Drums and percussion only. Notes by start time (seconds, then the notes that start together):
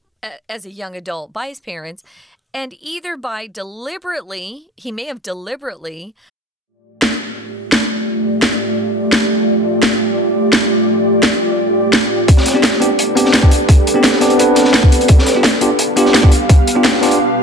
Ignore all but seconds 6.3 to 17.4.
7.02 snare
7.72 snare
8.42 snare
9.12 snare
9.83 snare
10.53 snare
11.23 snare
11.93 snare
12.28 kick, closed hi-hat
12.37 snare
12.46 snare, closed hi-hat
12.63 snare, closed hi-hat
12.82 closed hi-hat
12.99 closed hi-hat
13.17 closed hi-hat
13.25 snare
13.34 snare, closed hi-hat
13.42 kick
13.51 closed hi-hat
13.69 kick, closed hi-hat
13.87 closed hi-hat
14.04 snare, closed hi-hat
14.12 snare
14.21 snare, closed hi-hat
14.30 closed hi-hat
14.39 closed hi-hat
14.55 snare, closed hi-hat
14.65 snare
14.73 snare, closed hi-hat
14.83 kick
14.92 closed hi-hat
15.01 closed hi-hat
15.08 kick, closed hi-hat
15.19 snare
15.26 snare, closed hi-hat
15.43 snare, closed hi-hat
15.61 closed hi-hat
15.79 closed hi-hat
15.97 closed hi-hat
16.05 snare
16.14 snare, closed hi-hat
16.23 kick
16.32 closed hi-hat
16.49 kick, closed hi-hat
16.67 closed hi-hat
16.84 snare, closed hi-hat
16.94 snare
17.02 snare, closed hi-hat
17.11 closed hi-hat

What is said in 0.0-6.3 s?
as a young adult by his parents. And either by deliberately, he may have deliberately